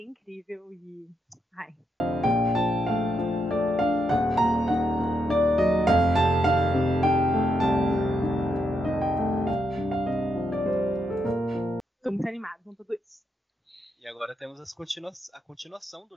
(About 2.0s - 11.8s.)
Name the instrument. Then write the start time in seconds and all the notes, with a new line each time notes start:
grand piano
Already playing: F1 F2 C3 D3 F3 C5 D#5 F5
2.23 A#1 A#2 G5
2.55 F3 A5
2.86 A3 F5
3.18 F3
3.50 A3 D5
3.79 D4 F5
4.09 D#1 D#2 F#5
4.37 A#2 A#5
4.68 D#3 F#5
4.99 A#2
5.29 D#3 D5
5.58 F#3 D#5
5.87 F1 F2 F5
6.15 C3 A5
6.44 D#3 F5
6.74 C3
7.03 D#3 G5
7.34 A3
7.60 C2 A5
7.92 C3
8.22 D#3
8.53 C3
8.85 D#3 D#5
9.01 G5
9.18 A3
9.47 C2 F5
9.78 G2
9.91 F5
10.06 C3 D#5
10.35 F3
10.52 D5
10.65 G3 C5
11.10 A4
11.24 A#2 A#4
11.55 F3